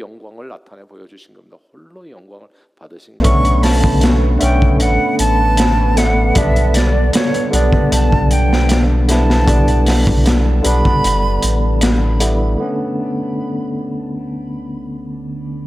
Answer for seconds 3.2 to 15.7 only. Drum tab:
HH |xxo-x-x-x-x-x-x-|xxx-xxx-x-x-x-x-|xxo-x-x-x-x-x-x-|----------------|
SD |--o-o-------o-o-|--o-o------oo-oo|--o-o-------o---|----------------|
BD |o--o---o--------|o------o-o------|o--o---o--------|----------------|